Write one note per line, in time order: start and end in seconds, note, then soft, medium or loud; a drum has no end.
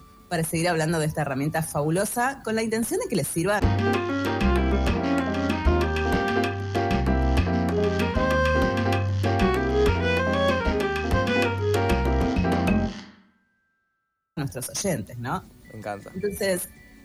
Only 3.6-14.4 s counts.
3.60 4.35 G2 medium
3.60 3.77 A#3 medium
3.60 3.77 C4 medium
3.60 3.78 D#4 medium
3.60 3.77 F4 medium
3.60 3.77 G4 medium
3.60 high bongo medium
3.60 low bongo medium
3.60 high conga soft
3.60 low timbale medium
3.60 short guiro medium
3.78 3.96 G4 loud
3.78 high conga medium
3.78 high timbale medium
3.78 short guiro medium
3.86 3.94 A#3 medium
3.86 3.94 C4 medium
3.86 3.94 F4 medium
3.86 3.94 G4 medium
3.93 4.11 F4 medium
3.93 high bongo medium
3.93 high conga soft
3.93 high timbale loud
3.93 long guiro medium
3.93 claves medium
4.09 4.28 C#4 medium
4.09 high bongo soft
4.09 high conga soft
4.25 4.47 A#3 medium
4.25 4.47 C#4 medium
4.25 4.41 D#4 medium
4.25 4.47 F4 medium
4.25 4.48 G4 medium
4.25 high bongo medium
4.25 high conga medium
4.25 high timbale medium
4.25 short guiro medium
4.40 4.84 C2 loud
4.40 4.58 F4 loud
4.40 high bongo soft
4.40 high conga soft
4.40 low conga loud
4.40 high timbale medium
4.40 short guiro medium
4.40 claves medium
4.56 4.84 A#3 medium
4.56 4.84 C4 medium
4.56 4.73 E4 medium
4.56 4.84 E4 medium
4.56 4.84 G4 medium
4.56 high bongo medium
4.56 high conga soft
4.56 long guiro medium
4.71 4.89 G3 medium
4.71 high bongo soft
4.87 5.60 F2 medium
4.87 5.03 A#3 medium
4.87 high bongo medium
4.87 low bongo medium
4.87 high conga soft
4.87 high timbale medium
4.87 low timbale medium
4.87 short guiro medium
4.87 claves medium
4.95 5.17 A#3 medium
4.95 5.17 C4 medium
4.95 5.17 E4 medium
4.95 5.18 G4 medium
5.03 5.21 C#4 medium
5.03 short guiro medium
5.18 5.35 C4 medium
5.18 high bongo medium
5.18 high conga soft
5.18 long guiro medium
5.26 5.54 G#3 medium
5.26 5.54 C4 medium
5.26 5.54 D#4 medium
5.26 5.54 G4 medium
5.34 5.53 C#4 medium
5.34 high conga soft
5.34 high timbale medium
5.49 5.68 D#4 medium
5.49 high bongo medium
5.49 high conga medium
5.49 high timbale medium
5.49 short guiro medium
5.49 claves medium
5.65 6.09 D#2 loud
5.65 5.81 G#3 medium
5.65 5.82 C4 medium
5.65 5.82 D#4 medium
5.65 5.84 F4 medium
5.65 5.82 F4 medium
5.65 high conga soft
5.65 short guiro medium
5.81 6.76 G4 loud
5.81 high bongo medium
5.81 high conga soft
5.81 high timbale medium
5.81 long guiro medium
5.96 high conga soft
5.96 high timbale medium
5.96 claves medium
6.05 6.27 A#3 medium
6.05 6.27 C4 medium
6.05 6.27 F4 medium
6.05 6.27 G4 medium
6.12 6.85 G2 medium
6.12 high bongo medium
6.12 low bongo medium
6.12 high conga soft
6.12 low timbale medium
6.12 short guiro medium
6.28 high conga medium
6.28 high timbale medium
6.28 short guiro medium
6.36 6.44 A#3 loud
6.36 6.44 C4 medium
6.36 6.44 F4 medium
6.36 6.44 G4 loud
6.44 high bongo medium
6.44 high timbale loud
6.44 long guiro medium
6.44 claves medium
6.60 high bongo soft
6.60 high conga soft
6.75 6.97 A#3 loud
6.75 6.97 C#4 medium
6.75 6.97 F4 loud
6.75 6.97 G4 loud
6.75 high bongo medium
6.75 high conga medium
6.75 high timbale medium
6.75 short guiro medium
6.90 7.34 C2 loud
6.90 high bongo soft
6.90 high conga soft
6.90 low conga medium
6.90 high timbale medium
6.90 short guiro medium
6.90 claves medium
7.06 7.34 A#3 medium
7.06 7.34 C4 medium
7.06 7.34 E4 medium
7.06 7.34 G4 loud
7.06 high bongo medium
7.06 high conga soft
7.06 low conga medium
7.06 long guiro medium
7.22 high bongo soft
7.22 high conga soft
7.37 8.10 F2 medium
7.37 high bongo medium
7.37 low bongo medium
7.37 high conga soft
7.37 high timbale medium
7.37 short guiro medium
7.37 claves medium
7.46 7.67 A#3 medium
7.46 7.67 C4 medium
7.46 7.68 E4 medium
7.46 7.68 G4 medium
7.53 high conga medium
7.53 short guiro medium
7.69 7.87 G#4 medium
7.69 high bongo medium
7.69 long guiro medium
7.77 8.04 G#3 medium
7.77 8.04 C4 medium
7.77 8.04 D#4 medium
7.77 8.04 G4 medium
7.84 8.03 G4 medium
7.84 high conga soft
7.84 high timbale medium
7.99 8.16 A#4 medium
7.99 high bongo medium
7.99 high conga medium
7.99 high timbale medium
7.99 short guiro medium
7.99 claves medium
8.15 8.59 D#2 loud
8.15 8.31 G#3 medium
8.15 8.31 C4 medium
8.15 8.31 D#4 medium
8.15 8.32 G4 medium
8.15 8.90 C5 loud
8.15 high conga soft
8.15 short guiro medium
8.30 high bongo medium
8.30 high conga soft
8.30 high timbale medium
8.30 long guiro medium
8.45 high conga soft
8.45 high timbale loud
8.45 claves medium
8.55 8.76 A#3 medium
8.55 8.76 C4 medium
8.55 8.77 F4 medium
8.55 8.77 G4 loud
8.61 9.34 G2 loud
8.61 high bongo medium
8.61 low bongo medium
8.61 high conga soft
8.61 short guiro medium
8.77 high conga medium
8.77 high timbale medium
8.77 short guiro medium
8.85 8.93 A#3 medium
8.85 8.93 C4 medium
8.85 8.93 F4 medium
8.85 8.93 G4 loud
8.93 high bongo medium
8.93 high timbale loud
8.93 long guiro medium
8.93 claves medium
9.08 high bongo soft
9.08 high conga soft
9.23 9.46 A#3 loud
9.23 9.46 C#4 medium
9.23 9.47 F4 medium
9.23 9.47 G4 loud
9.23 high bongo medium
9.23 high conga medium
9.23 high timbale medium
9.23 short guiro medium
9.39 9.84 C2 medium
9.39 9.58 F#4 loud
9.39 high bongo soft
9.39 high conga soft
9.39 low conga loud
9.39 high timbale loud
9.39 short guiro medium
9.39 claves medium
9.54 9.83 A#3 medium
9.54 9.83 C4 medium
9.54 9.83 E4 medium
9.54 9.71 G4 medium
9.54 9.83 G4 medium
9.54 high bongo medium
9.54 high conga soft
9.54 long guiro medium
9.70 9.89 G#4 loud
9.70 high bongo soft
9.70 high conga soft
9.86 10.59 F2 medium
9.86 10.02 A#4 medium
9.86 high bongo medium
9.86 low bongo medium
9.86 high conga soft
9.86 high timbale medium
9.86 short guiro medium
9.86 claves medium
9.94 10.16 A#3 medium
9.94 10.17 C4 medium
9.94 10.17 E4 medium
9.94 10.17 G4 medium
10.02 10.21 B4 loud
10.02 high conga medium
10.02 short guiro medium
10.17 10.36 C5 medium
10.17 high bongo medium
10.17 high conga soft
10.17 long guiro medium
10.26 10.53 G#3 medium
10.26 10.53 C4 medium
10.26 10.53 D#4 medium
10.26 10.53 G4 medium
10.33 10.52 C#5 loud
10.33 high conga soft
10.33 high timbale medium
10.48 10.62 C5 medium
10.48 high bongo medium
10.48 high conga medium
10.48 high timbale medium
10.48 short guiro medium
10.48 claves medium
10.60 10.73 A#4 medium
10.65 11.08 D#2 loud
10.65 10.80 G#3 medium
10.65 10.80 C4 medium
10.65 10.81 D#4 medium
10.65 10.81 G4 medium
10.65 high conga soft
10.65 short guiro medium
10.71 10.81 G#4 medium
10.80 10.91 G4 medium
10.80 high bongo medium
10.80 high conga soft
10.80 high timbale medium
10.80 long guiro medium
10.96 high conga soft
10.96 high timbale medium
10.96 claves medium
11.03 11.25 A#3 medium
11.03 11.26 C4 medium
11.03 11.26 F4 medium
11.03 11.26 G4 medium
11.11 11.84 G2 loud
11.11 11.27 C5 medium
11.11 high bongo medium
11.11 low bongo medium
11.11 high conga soft
11.11 short guiro medium
11.27 11.46 B4 loud
11.27 high conga medium
11.27 high timbale medium
11.27 short guiro medium
11.35 11.43 A#3 medium
11.35 11.43 C4 medium
11.35 11.43 F4 medium
11.35 11.43 G4 loud
11.42 11.59 A#4 medium
11.42 high bongo medium
11.42 high timbale loud
11.42 claves medium
11.58 11.77 G#4 medium
11.58 high bongo soft
11.58 high conga soft
11.74 11.96 A#3 medium
11.74 11.96 C#4 medium
11.74 11.96 F4 medium
11.74 11.96 G4 loud
11.74 12.22 A#4 medium
11.74 high bongo medium
11.74 high conga medium
11.74 high timbale medium
11.74 short guiro medium
11.89 12.19 C2 loud
11.89 high bongo loud
11.89 high conga soft
11.89 low conga medium
11.89 high timbale medium
11.89 short guiro medium
11.89 claves medium
12.04 12.32 A#3 medium
12.04 12.32 C4 medium
12.04 12.32 E4 medium
12.04 12.33 G4 medium
12.04 high bongo medium
12.04 high conga soft
12.04 long guiro medium
12.21 12.35 E2 medium
12.21 low bongo medium
12.21 high conga soft
12.21 high timbale medium
12.36 12.64 F2 loud
12.36 high conga soft
12.36 short guiro medium
12.36 claves medium
12.44 12.66 A#3 medium
12.44 12.66 C4 medium
12.44 12.66 E4 medium
12.44 12.66 G4 loud
12.52 low bongo medium
12.52 high conga medium
12.52 low timbale loud
12.52 short guiro medium
12.67 12.82 F1 medium
12.67 12.82 G#3 medium
12.67 12.82 C4 medium
12.67 12.82 D#4 medium
12.67 12.82 G4 medium
12.67 low bongo loud
12.67 low conga medium
12.67 low timbale loud
12.67 long guiro loud
12.67 claves loud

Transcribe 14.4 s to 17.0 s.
nuestros oyentes, ¿no? Me encanta. Entonces,